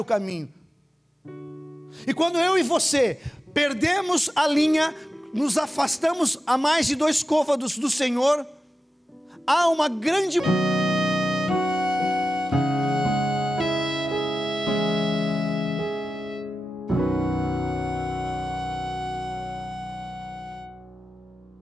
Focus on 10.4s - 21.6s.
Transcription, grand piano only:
Already playing: B2 F#3 D#4 F#4
10.48 F#3
11.50 F#4
12.52 C#3
13.05 G#3
13.58 E4
14.11 G#4
14.67 G#3
15.79 G#4
16.89 B1 F#2 D#3
16.95 C#4 F#4 B4

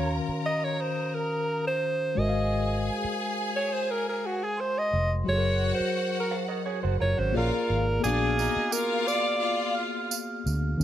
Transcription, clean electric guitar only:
6.31 C5 F5
6.48 A#4 D#5
6.66 G#4 C#5
6.83 F#4 C5
7.00 F4 A#4
7.17 C#4 F#4

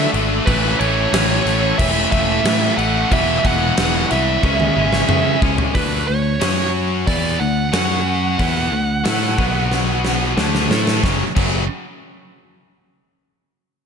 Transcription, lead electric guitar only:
0.46 B4
0.79 C#5
1.78 E5
2.12 E5
2.77 F#5
3.13 E5
3.39 E5
3.46 F#5
4.12 E5
5.75 B4
6.08 C#5
7.07 D5
7.40 F#5

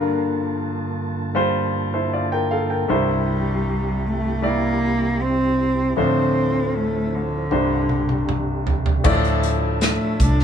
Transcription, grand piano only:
Already playing: G2 D3 G3 F4 A#4
1.35 G3 F4 C5
1.94 E4 C5
2.13 F4 D5
2.32 A#4 G5
2.51 A4 F5
2.70 A#4 G5
2.88 C2 G2 G3 E4 C5
4.42 G3 E4 D5
5.97 D2 A2 F3 D4 C5
7.51 C2 G2 G3 D4 C5
9.04 A2 F3 E4 D5

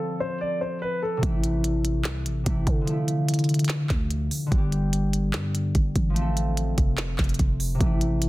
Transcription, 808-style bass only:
1.23 A1
2.05 C2
2.26 A1
2.46 A1
2.67 D3
3.90 D2
4.52 G1
5.34 G2
5.75 G1
5.96 A1
6.78 F1
7.19 F1
7.39 F1
7.81 A1

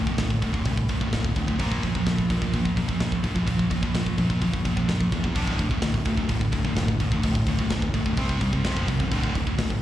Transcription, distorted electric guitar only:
0.07 D2 A2
0.18 D2 A2
0.42 D2 A2
0.53 D2 A2
0.66 D2 A2
0.89 D2 A2
1.01 D2 A2
1.13 D2 A2
1.37 D2 A2
1.48 D2 A2
1.60 A#2 F3 A#3
1.84 A#2 F3
1.95 A#2 F3
2.07 A#2 F3
2.30 A#2 F3
2.42 A#2 F3
2.53 A#2 F3
2.77 A#2 F3
2.88 A#2 F3
3.00 A#2 F3
3.23 A#2 F3
3.35 A#2 F3
3.47 A#2 F3
3.70 A#2 F3
3.83 A#2 F3
3.94 A#2 F3
4.18 A#2 F3
4.30 A#2 F3
4.41 A#2 F3
4.65 A#2 F3
4.76 A#2 F3
4.88 A#2 F3
5.12 A#2 F3
5.24 A#2 F3
5.35 D2 A2 D3
5.59 D2 A2
5.71 D2 A2
5.82 D2 A2
6.05 D2 A2
6.17 D2 A2
6.29 D2 A2
6.52 D2 A2
6.65 D2 A2
6.76 D2 A2
7.00 D2 A2
7.12 D2 A2
7.24 D2 A2
7.48 D2 A2
7.59 D2 A2
7.71 D2 A2
7.94 D2 A2
8.06 D2 A2
8.17 C3 G3 C4
8.41 C3 G3
8.53 C3 G3
8.64 F2 C3 F3
8.88 F2 C3
8.99 F2 C3
9.12 D2 A2 D3
9.35 D2 A2
9.47 D2 A2
9.58 D2 A2

